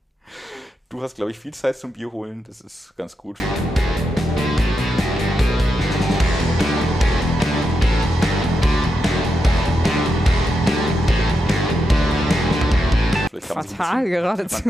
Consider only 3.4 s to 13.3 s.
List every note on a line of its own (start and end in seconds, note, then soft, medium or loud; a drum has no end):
3.40 3.55 G1 medium
3.40 3.55 G2 medium
3.56 3.76 E1 medium
3.56 3.72 E2 medium
3.56 closed hi-hat medium
3.76 3.95 E1 medium
3.76 3.96 E2 loud
3.76 kick loud
3.76 closed hi-hat medium
3.96 4.16 E1 medium
3.96 4.13 E2 medium
3.96 closed hi-hat medium
4.16 4.36 E1 medium
4.16 4.34 E2 medium
4.16 snare loud
4.16 closed hi-hat medium
4.36 4.56 D2 medium
4.36 4.57 D3 loud
4.36 closed hi-hat medium
4.58 4.77 A1 medium
4.58 4.78 A2 loud
4.58 kick loud
4.58 closed hi-hat medium
4.78 4.97 B1 medium
4.78 4.98 B2 loud
4.78 closed hi-hat medium
4.98 5.18 E1 medium
4.98 5.19 E2 loud
4.98 snare loud
4.98 closed hi-hat medium
5.19 5.38 G1 medium
5.19 5.39 G2 medium
5.19 closed hi-hat medium
5.39 5.77 B1 medium
5.39 5.79 B2 medium
5.39 kick loud
5.39 closed hi-hat medium
5.60 kick medium
5.60 closed hi-hat soft
5.79 6.17 G1 medium
5.79 6.19 G2 loud
5.79 snare medium
5.90 snare medium
6.00 snare medium
6.10 snare medium
6.20 6.39 E1 medium
6.20 6.39 E2 loud
6.20 kick loud
6.20 crash loud
6.20 crash medium
6.40 6.60 E1 medium
6.40 6.57 E2 medium
6.40 crash medium
6.60 6.80 D2 loud
6.60 6.80 D3 loud
6.60 snare loud
6.60 crash medium
6.81 7.00 E1 medium
6.81 6.97 E2 medium
6.81 crash medium
7.01 7.20 E1 medium
7.01 7.20 E2 loud
7.01 kick loud
7.01 crash medium
7.21 7.41 E1 medium
7.21 7.38 E2 medium
7.21 crash medium
7.40 7.61 D2 medium
7.40 7.61 D3 loud
7.40 snare loud
7.40 crash medium
7.61 7.81 E1 medium
7.61 7.78 E2 medium
7.61 crash medium
7.82 8.01 A1 loud
7.82 8.02 A2 loud
7.82 kick loud
7.82 crash medium
8.02 8.22 E1 medium
8.02 8.19 E2 medium
8.02 crash medium
8.22 8.42 G1 loud
8.22 8.42 G2 loud
8.22 snare loud
8.22 crash medium
8.42 8.62 E1 medium
8.42 8.59 E2 medium
8.42 crash medium
8.62 8.82 D2 medium
8.62 8.83 D3 loud
8.62 kick loud
8.62 crash medium
8.83 9.03 E1 medium
8.83 9.00 E2 medium
8.83 crash medium
9.04 9.23 E1 medium
9.04 9.22 E2 loud
9.04 snare loud
9.04 crash medium
9.23 9.43 E1 medium
9.23 9.40 E2 medium
9.23 crash medium
9.45 9.64 E1 medium
9.45 9.64 E2 loud
9.45 kick loud
9.45 crash medium
9.55 snare soft
9.65 9.85 E1 medium
9.65 9.82 E2 medium
9.65 crash medium
9.85 10.05 D2 loud
9.85 10.05 D3 loud
9.85 snare loud
9.85 crash medium
10.05 10.25 E1 medium
10.05 10.22 E2 medium
10.05 crash medium
10.26 10.45 E1 loud
10.26 10.46 E2 loud
10.26 kick loud
10.26 crash loud
10.47 10.66 E1 medium
10.47 10.63 E2 medium
10.47 crash medium
10.67 10.87 D2 loud
10.67 10.87 D3 loud
10.67 snare loud
10.67 crash medium
10.87 11.07 E1 medium
10.87 11.04 E2 medium
10.87 crash medium
11.08 11.27 A1 medium
11.08 11.28 A2 loud
11.08 kick loud
11.08 crash medium
11.28 11.48 E1 medium
11.28 11.45 E2 medium
11.28 crash medium
11.49 11.68 G1 loud
11.49 11.69 G2 loud
11.49 snare loud
11.49 crash medium
11.69 11.88 E1 medium
11.69 11.86 E2 medium
11.69 crash medium
11.90 12.28 D2 loud
11.90 12.31 D3 loud
11.90 kick loud
11.90 crash medium
12.11 crash medium
12.30 12.49 E1 medium
12.30 12.51 E2 loud
12.30 snare loud
12.30 crash medium
12.50 12.70 D2 medium
12.50 12.71 D3 loud
12.50 snare medium
12.61 floor tom medium
12.71 12.91 E1 medium
12.71 12.92 E2 loud
12.71 kick loud
12.71 crash medium
12.92 13.11 A1 medium
12.92 13.12 A2 loud
12.92 kick medium
13.13 13.27 G1 medium
13.13 13.27 G2 loud
13.13 13.26 A5 loud
13.13 snare loud
13.13 crash medium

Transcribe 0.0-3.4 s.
Du hast, glaube ich, viel Zeit zum Bier holen. Das ist ganz gut.